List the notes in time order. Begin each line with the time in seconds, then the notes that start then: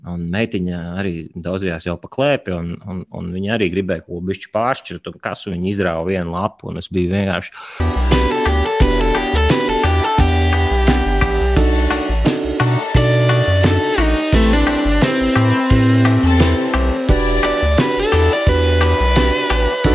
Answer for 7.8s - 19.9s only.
Already playing: B3 D4 F#4 G4
7.80 E3
7.95 B1 D4 E4 G4
8.11 B3 D4 F#4 G4 B4, snare, ride
8.32 A4
8.46 D2 E3 B3 D4 G4, ride
8.66 A4
8.79 E1 B3 D4 E4 F#4 G4 B4, kick, ride
9.01 A4
9.15 E1 E3 B3 D4 G4, ride
9.33 D2 A4
9.49 B3 D4 F#4 G4 B4, snare, ride
9.68 E1 A4
9.83 E2 E3 B3 D4 E4 G4, ride
10.04 A4
10.18 E2 B3 D4 G4 F#5, kick, ride
10.53 E3 B3 D4 G4, ride
10.71 B1 D4 E4 G4
10.87 B3 D4 G4 F#5, snare, ride
11.05 G1
11.21 A1 E3 B3 D4 G4, kick, ride
11.40 B1
11.56 B1 D4 D#4 F#4 A4, kick, ride
11.90 B1 D#3 A3 D4 F#4, ride
12.09 A1
12.25 D4 D#4 F#4 A4, snare, ride
12.44 B1
12.59 B2 D#3 A3 D4 D#4 F#4 A4, ride
12.94 B2 D4 D#4 F#4 A4 D5, kick, ride
13.29 D#3 A3 D4 F#4, ride
13.47 F#2 D4 D#4 F#4
13.63 D4 D#4 F#4 A4, snare, ride
13.98 A1 D#3 A3 D4 D#4 F#4, ride
14.32 A1 A3 C4 E4 G4 A4 B4, kick, ride
14.53 D4
14.67 A1 E3 A3 C4 G4, ride
14.85 G1
15.01 C4 E4 G4 B4, snare, ride
15.20 A1
15.36 A2 E3 A3 C4 G4 B4, ride
15.70 A2 C4 E4 G4 B4, kick, ride
16.05 E3 A3 C4 G4, ride
16.23 E2 C4 G4 A4
16.40 C4 E4 G4 B4, snare, ride
16.74 B1 E3 A3 C4 G4, ride
17.07 E1 D4 E4 F#4 G4 B4 D5, kick, ride
17.43 E1 E3 B3 D4 G4 D5, ride
17.62 D2
17.77 D4 F#4 G4 B4, snare, ride
17.97 E1 A4
18.12 E2 E3 B3 D4 E4 G4 D5, ride
18.33 D5
18.46 E2 D4 F#4 G4 B4, kick, ride
18.81 E3 B3 D4 G4 B4, ride
18.98 B1 E4 G4 D5
19.16 D4 F#4 G4 B4, snare, ride
19.50 A1 E3 B3 D4 G4, ride
19.84 B1 D4 D#4 F#4 A4 D5, kick, ride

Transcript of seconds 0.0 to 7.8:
Un meitiņa arī daudzījās jau pa klēpi, un, un, un viņa arī gribēja kaut ko bišķi pāršķirt, un kas viņa izrāva vienu lapu, es biju vienkārši